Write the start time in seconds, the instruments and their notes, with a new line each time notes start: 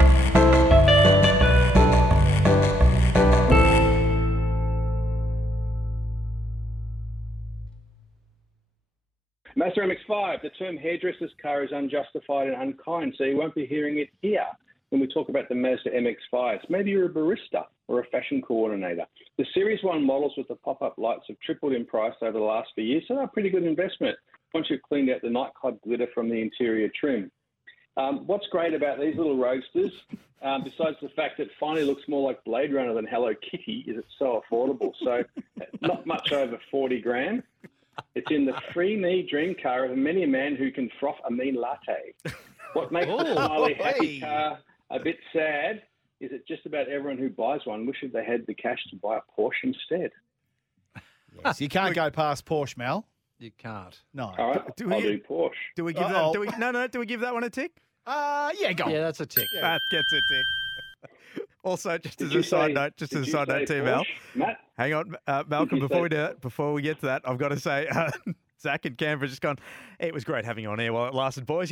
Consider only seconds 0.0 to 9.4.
Already playing: clean electric guitar C5
0.00 fingered electric bass C2, bombo low, bombo rim, high timbale, long guiro
0.35 fingered electric bass C2, upright piano E4 A4 C5, bombo rim, high conga, high timbale, short guiro
0.53 bombo rim, high timbale, short guiro
0.71 fingered electric bass G1, clean electric guitar E5, bombo low, bombo rim, long guiro
0.88 clean electric guitar D5
1.04 upright piano D4 G4 B4, bombo rim, high conga, short guiro
1.23 clean electric guitar D5, bombo rim, high conga, short guiro
1.40 fingered electric bass B1, clean electric guitar B4, bombo low, bombo rim, long guiro
1.75 fingered electric bass B1, upright piano D4 G4 A4, bombo low, bombo rim, high conga, short guiro
1.92 bombo rim, short guiro
2.11 fingered electric bass G1, bombo low, bombo rim, long guiro
2.45 upright piano D4 G4 B4, bombo rim, high conga, short guiro
2.62 bombo rim, short guiro
2.80 fingered electric bass B1, bombo low, bombo rim, long guiro
3.15 fingered electric bass B1, upright piano D4 G4 B4, bombo low, bombo rim, high conga, short guiro
3.32 bombo rim, short guiro
3.48 fingered electric bass A1, upright piano C4 E4 A4, clean electric guitar A4, bombo low, low conga, long guiro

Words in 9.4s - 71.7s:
Mazda MX5, the term hairdresser's car is unjustified and unkind, so you won't be hearing it here when we talk about the Mazda MX5s. Maybe you're a barista or a fashion coordinator. The Series 1 models with the pop-up lights have tripled in price over the last few years, so they're a pretty good investment once you've cleaned out the nightclub glitter from the interior trim. Um, what's great about these little roadsters, um, besides the fact that it finally looks more like Blade Runner than Hello Kitty, is it's so affordable. So not much over 40 grand. It's in the free me dream car of many a man who can froth a mean latte. What makes the smiley happy hey. car a bit sad is that just about everyone who buys one wishes they had the cash to buy a Porsche instead. Yes, you can't go past Porsche, Mel. You can't. No. All right, Do I'll do Porsche. do we give Uh-oh. that? Do we, no, no. Do we give that one a tick? Uh, yeah, go. Yeah, that's a tick. That gets a tick. Also, just Did as a side say- note, just as a side note say too, Mel. Matt? Hang on, uh, Malcolm. Before say- we do that, before we get to that, I've got to say, uh, Zach and Canberra just gone. It was great having you on air while it lasted, boys.